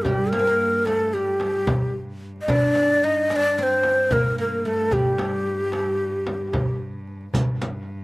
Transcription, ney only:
0.02 G4
0.30 A#4
0.86 A4
1.14 G4
2.42 D#5
2.50 D5
3.04 D#5
3.32 D5 D#5
3.58 D5
3.63 C5
4.13 A#4
4.40 A#4
4.67 A4
4.93 G4

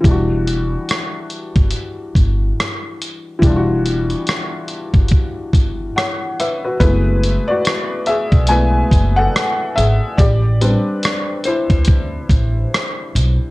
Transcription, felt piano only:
0.01 E3 G3
0.08 D4 F#4
3.39 E3 G3
3.46 D4 F4
3.56 F#4
5.96 C#5 F#5
6.40 B4 E5
6.65 F#4 B4
6.80 G#3 A3 B3 E4 B4
7.48 F#4 D5
8.07 G#4 E5
8.49 G#3 A3 B3 E4 B4 G#5
9.16 A4 F#5
9.76 G#4 E5
10.18 G4 D5
10.61 G3 C4 D4 B4
11.45 E4 C5

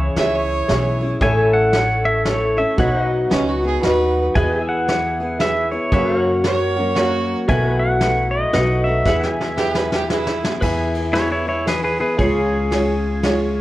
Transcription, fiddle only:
0.18 E5
0.35 C#5
3.30 C#4
3.49 F#4
3.66 G#4
3.82 B4
6.45 C#5
6.96 F#4
9.57 G4
9.76 B4
9.93 G4
10.10 E4

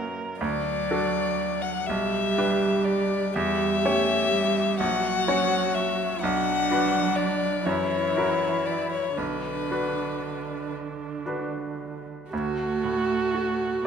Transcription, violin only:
0.40 D5
1.61 F#5
1.86 E5
2.84 D5
3.34 E5
4.79 F#5
5.74 E5
6.21 F#5
7.16 D5
7.66 C#5
8.65 D5
8.92 C#5
9.17 B4
12.32 A4

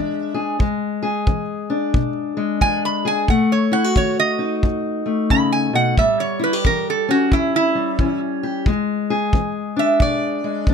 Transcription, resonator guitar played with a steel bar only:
Already playing: E5
2.62 G#5
2.85 B5
3.07 G#5
3.30 F#5
3.52 C#5
3.73 F#5
3.97 C#5
4.20 D#5
5.31 B5
5.52 G#5
5.75 F#5
5.99 E5
6.20 C#5
6.44 B4
6.66 A#4
6.90 A4
7.11 F#4
7.33 E4
7.56 E4
9.79 E5
10.02 D5

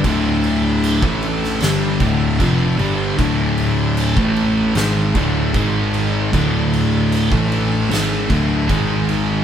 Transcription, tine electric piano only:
0.04 D2
1.02 A1
1.61 G1
2.00 D2
2.39 F1
2.78 G1
3.18 D2
4.16 A1
4.75 G#1
5.15 D2
5.54 G#1
6.34 D2
7.31 A1
7.91 G#1
8.30 D2
8.69 G#1

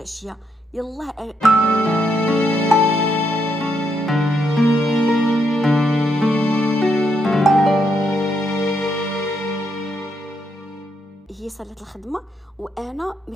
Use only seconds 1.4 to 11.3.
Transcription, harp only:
Already playing: D#4 G4
1.43 A2
1.85 E3
2.28 C#4
2.70 E4
3.61 C#4
4.08 D3
4.57 A#3
5.08 A#4
5.64 D3
6.21 A3
6.82 F#4
7.24 G2
7.32 D3
7.41 G3
7.49 D4
7.58 A#4
7.66 D5

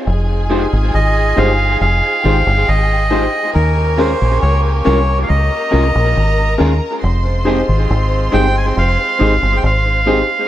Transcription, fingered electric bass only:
0.07 F1
0.73 G#1
0.94 G#1
1.38 G1
1.81 F1
2.25 G#1
2.47 G1
2.68 G#1
3.55 D#2
4.22 A#1
4.43 C#2
4.87 C2
5.30 C#2
5.73 C2
5.95 A#1
6.17 G#1
6.60 D#2
7.03 F1
7.69 G#1
7.90 G#1
8.34 G1
8.77 F1
9.21 G#1
9.43 G1
9.64 G#1

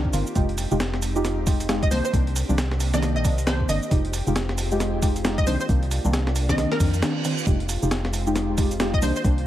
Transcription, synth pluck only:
1.83 D#5
1.91 C5
2.05 C5
2.94 D#5
3.16 D#5
3.47 C5
3.69 D#5
5.38 D#5
5.47 C5
5.61 C5
6.49 D#5
6.72 A#4
8.94 D#5
9.03 C5
9.16 C5

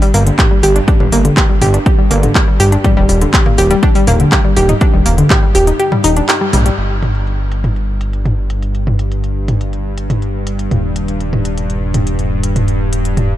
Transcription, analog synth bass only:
0.14 G1
0.63 G1
1.00 G1
1.12 G1
1.62 G1
2.11 G1
2.60 G1
2.97 D#1
3.09 D#1
3.58 D#1
4.07 D#1
4.57 D#1
4.94 D#1
5.06 D#1
5.55 D#1
6.04 D#1
6.53 A#1
6.78 G1
10.71 D#1

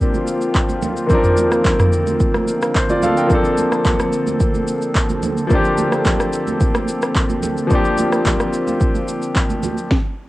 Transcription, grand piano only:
Already playing: F3 A#3 C4 D4 G4
1.07 D#3 A#3 C4
1.13 F3 D4 A#4
2.76 C5
2.90 F4 D5
3.03 A4 F5
3.18 A#4 G5
3.27 F3 A#3
3.31 C4 D4 A4
5.47 F3 A#3 C4
5.53 D4 G4
7.67 F3 A#3 C4
7.73 D4 G4

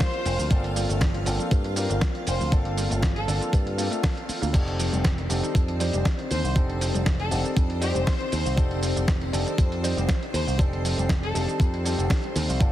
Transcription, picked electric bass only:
0.26 F1
0.39 D2
0.51 G1
0.89 G1
1.26 G1
1.52 G2
1.90 G1
2.27 F1
2.41 D2
2.52 G1
2.91 G1
3.28 G1
3.53 G2
4.29 muted picked electric bass stroke
4.42 D2
4.54 F1
4.93 F1
5.30 F1
5.55 F2
5.94 F1
6.31 D#2
6.44 C2
6.95 F1
7.31 F1
7.57 F2
7.95 F1
8.32 D#2
8.46 C2
8.58 F1
8.96 F1
9.33 F1
9.58 F2
9.97 F1
10.34 D#2
10.47 C2
10.98 F1
11.35 F1
11.60 F2
11.98 F1
12.36 D#2
12.49 C2
12.61 G1

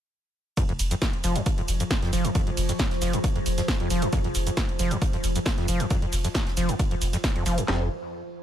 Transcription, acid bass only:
0.57 F2
0.69 F2
0.91 F2
1.24 F3
1.36 D#2
1.58 F2
1.80 F2
2.02 F2
2.13 F3
2.24 D#2
2.35 F2
2.47 F2
2.69 F2
3.02 F3
3.13 D#2
3.36 F2
3.58 F2
3.80 F2
3.90 F3
4.02 D#2
4.13 F2
4.24 F2
4.47 F2
4.79 F3
4.91 D#2
5.13 F2
5.36 F2
5.58 F2
5.68 F3
5.80 D#2
5.91 F2
6.02 F2
6.24 F2
6.57 F3
6.69 D#2
6.91 F2
7.13 F2
7.36 F2
7.46 F3
7.58 D#2
7.68 F2

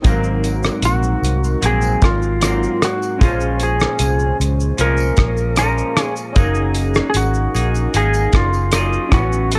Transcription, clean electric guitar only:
0.04 G#2 F#3 A#3 C4
1.61 G#2 F#3 A#3 C4
2.41 G#2 F#3 A#3 C4
3.19 A#2 F3 G#3 C#4
4.77 A#2 F3 G#3 C#4
5.56 A#2 F3 G#3 C#4
6.36 F#3 A#3 D#4 G#4
7.55 A#3 D#4 G#4
7.95 F#3 A#3 D#4 G#4
8.72 F#3 A#3 D#4 G#4
9.12 A2 F#3 B3 C#4

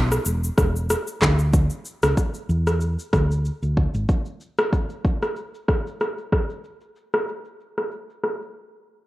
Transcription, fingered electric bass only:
Already playing: B1
0.26 E1
0.58 E1
1.22 D2
2.03 C#2
2.49 E2
3.13 D2
3.63 D2
3.94 G#1

